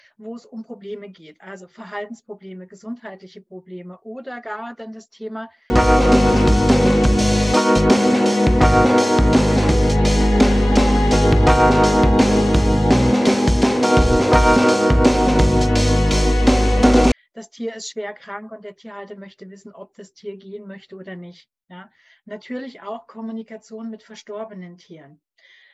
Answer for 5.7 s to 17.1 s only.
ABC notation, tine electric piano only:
X:1
M:4/4
L:1/16
Q:"Swing 16ths" 1/4=84
K:G#m
V:1 name="Tine electric piano"
[B,DFA]8- [B,DFA]2 [B,DFA]6 | [B,DFA]12- [B,DFA]2 [B,DFA]2 | [B,DFA]8- [B,DFA]2 z3 [B,DFA]3 | [B,DFA]12- [B,DFA]2 [B,DFA]2 |]